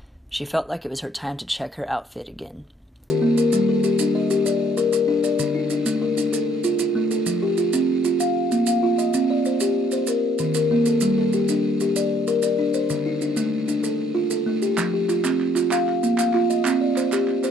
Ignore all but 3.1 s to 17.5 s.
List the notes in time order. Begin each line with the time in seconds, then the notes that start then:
Already playing: D#3 G4
3.22 A#3
3.38 A#4, maracas
3.52 G3, maracas
3.69 A4
3.83 G4, maracas
3.99 D4, maracas
4.15 D#5
4.30 G4, maracas
4.46 D5, maracas
4.77 A#4, maracas
4.92 A#4, maracas
5.08 D4
5.24 D5, maracas
5.39 D3, maracas
5.55 D#4
5.70 D4, maracas
5.86 A3, maracas
6.02 A#4
6.17 D4, maracas
6.33 A4, maracas
6.64 F4, maracas
6.79 F4, maracas
6.95 A3
7.11 A4, maracas
7.26 F3, maracas
7.42 G4
7.57 F4, maracas
7.73 C4, maracas
8.04 F4, maracas
8.20 F5, maracas
8.52 A#3, maracas
8.66 F5, maracas
8.83 F4
8.98 D#5, maracas
9.14 C4, maracas
9.30 D5
9.45 C5, maracas
9.60 G4, maracas
9.91 C5, maracas
10.07 A#4, maracas
10.38 D#3, maracas
10.54 A#4, maracas
10.71 A#3
10.86 A4, maracas
11.01 G3, maracas
11.18 A4
11.33 G4, maracas
11.48 D4, maracas
11.80 G4, maracas
11.96 D5, maracas
12.27 A#4, maracas
12.42 D5, maracas
12.59 D4
12.74 C5, maracas
12.90 D3, maracas
13.06 D#4
13.21 D4, maracas
13.37 A3, maracas
13.68 D4, maracas
13.83 A4, maracas
14.14 F4
14.30 A4, maracas
14.46 A3
14.62 G4, maracas
14.77 F3, clap, maracas
14.94 G4
15.09 F4, clap, maracas
15.24 C4, clap, maracas
15.41 clap
15.56 F4, clap, maracas
15.71 F5, clap, maracas
15.87 clap
16.03 A#3, maracas
16.18 F5, clap, maracas
16.33 F4, clap
16.50 D#5, maracas
16.65 C4, clap, maracas
16.81 D5
16.96 C5, clap, maracas
17.12 G4, clap, maracas
17.28 clap
17.43 C5, clap, maracas